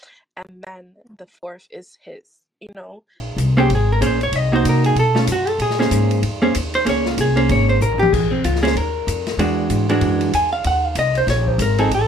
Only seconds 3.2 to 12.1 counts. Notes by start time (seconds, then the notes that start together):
Already playing: A#1
3.37 C2, hi-hat pedal, ride
3.57 A#3 C#4 G4 G#4 C5
3.69 G#1, ride
3.75 G#4
3.92 A#4
4.01 A#1 A#3 C#4 G#4 C5, hi-hat pedal, ride
4.06 C5
4.21 C#5, ride
4.32 C2 D#5, ride
4.52 A#3 D#4 F#4 C5
4.65 C3, hi-hat pedal, ride
4.69 A#4
4.84 G#4, ride
4.96 B2 A4, ride
5.15 A3 C#4 D#4 F4, snare
5.27 F#2, hi-hat pedal, ride
5.32 F#4
5.47 A4, ride
5.59 A#2 G#4, ride
5.70 snare
5.79 A#3 C#4 G#4 C5, snare
5.91 G#2, hi-hat pedal, ride
6.11 ride
6.22 F2, ride
6.42 A#3 C#4 G#4 C5
6.55 D#2, hi-hat pedal, ride
6.74 C5, ride
6.85 C#2 A#3 C#4 G#4 C5, ride
6.89 C#5
7.06 F4, snare
7.17 C2 G#4, hi-hat pedal, ride
7.36 A#3 C#4 G#4 C5, ride
7.49 G#1 C#5, ride
7.69 C5
7.81 A1 A#4, hi-hat pedal
7.92 floor tom
7.99 G4, mid tom
8.13 A#1 G#4, kick, crash
8.31 C4
8.44 C#2 F4, hi-hat pedal, ride
8.56 snare
8.63 A#3 C#4 G#4 C5, snare, ride
8.75 D#2 A#4, ride
9.07 F2, hi-hat pedal, ride
9.27 snare, ride
9.37 E2 E3 G#3 D4 F#4, ride
9.70 G#2, hi-hat pedal, ride
9.89 E3 G#3 D4 F#4, ride
10.01 F#2, ride
10.21 ride
10.33 E2 G#5, hi-hat pedal, ride
10.53 F5
10.64 D#2 F#5, ride
10.86 F5
10.95 C2 D#5, hi-hat pedal, ride
11.15 C5, ride
11.27 A#1 C#5, snare, ride
11.47 C5, kick
11.58 G#1 A#4, hi-hat pedal, ride
11.78 F3 C4 D#4 G#4 A4, ride
11.89 A1, ride
11.95 A4